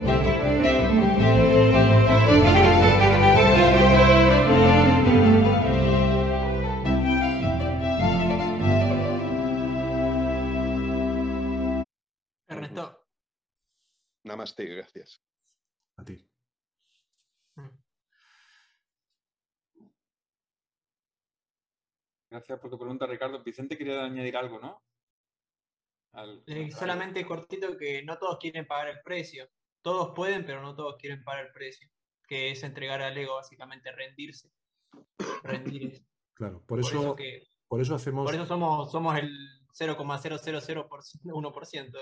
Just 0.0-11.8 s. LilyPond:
<<
  \new Staff \with { instrumentName = "Violin section" } { \time 6/8 \key c \major \tempo 4. = 104 c''8 e''8 d''8 c''8 b'16 a'16 g'8 | c''2~ c''8 e''8 | d''8 f''16 g''16 f''8 a''8 g''16 f''16 g''8 | a''8 f''8 g''8 e''4 d''8 |
c''8 d''8 c''8 b'8 a'8 b'8 | c''4. r4. | e''8 g''8 f''8 e''8 d''8 e''8 | f''8 e''16 d''16 f''8 e''8 d''16 b'16 d''8 |
e''2.~ | e''2. | }
  \new Staff \with { instrumentName = "Violin section" } { \time 6/8 \key c \major <g' e''>8 <e' c''>8 <c' g'>8 <g' e''>8 <e' c''>8 <c' g'>8 | <g' e''>8 <e' c''>8 <c' a'>8 <g' e''>8 <e' c''>8 <c' a'>8 | <a' d''>4. <b' d''>4. | <c'' e''>4. <c'' e''>4. |
<a' f''>4. <g' f''>4. | <g' e''>4. g'8 b'8 a'8 | <e' g'>8 <e' g'>8 <e' g'>8 g'8 g'8 g'8 | <f' a'>8 <f' a'>8 <f' a'>8 <f' g'>8 <f' g'>8 <f' g'>8 |
<e' g'>2.~ | <e' g'>2. | }
  \new Staff \with { instrumentName = "Viola section" } { \time 6/8 \key c \major a'4. g'4. | a'4. c''4. | a'4. b'4. | c''2. |
a'2. | g'2~ g'16 r8. | <c' e'>8 <c' e'>8 <c' e'>8 <c' e'>8 <c' e'>8 <c' e'>8 | <a d'>8 <a d'>8 <a d'>8 <b d'>8 <b d'>8 <b d'>8 |
<c' e'>2.~ | <c' e'>2. | }
  \new Staff \with { instrumentName = "Cello section" } { \time 6/8 \key c \major c'8 e'8 d'8 c'8 b16 a16 g8 | c'2~ c'8 e'8 | d'8 f'16 g'16 f'8 a'8 g'16 f'16 g'8 | a'8 f'8 g'8 e'4 d'8 |
c'8 d'8 c'8 b8 a8 b8 | c'4. r4. | c,4. e,4. | f,4. g,4. |
c2.~ | c2. | }
  \new Staff \with { instrumentName = "Double bass section" } { \clef bass \time 6/8 \key c \major c,8 c,8 c,8 c,8 c,8 c,8 | a,,8 a,,8 a,,8 a,,8 a,,8 a,,8 | f,,4. g,,4. | c,2. |
f,,4. g,,4. | c,2~ c,8 r8 | c,4 r8 e,,4 r8 | f,,4 r8 g,,4 r8 |
c,2.~ | c,2. | }
>>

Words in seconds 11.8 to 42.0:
Ernesto. Namaste, gracias. A ti. Mm. Gracias por tu pregunta, Ricardo. Vicente quería añadir algo, ¿no? Eh, solamente cortito que no todos quieren pagar el precio. Todos pueden, pero no todos quieren pagar el precio. Que es entregar al ego, básicamente, rendirse. Rendir. Claro, por, eso, por eso hacemos. Por eso somos, somos el 0,000%,